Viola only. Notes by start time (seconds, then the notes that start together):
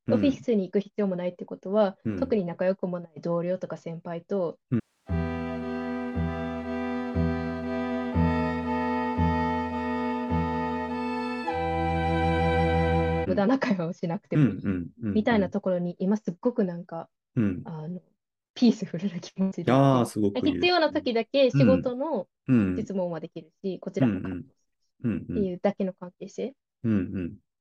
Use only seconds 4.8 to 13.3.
5.10 B3
5.63 B3
6.16 B3
6.65 B3
7.15 B3
7.64 B3
8.15 B3
8.65 B3
9.17 B3
9.73 B3
10.30 B3
10.91 B3
11.50 E4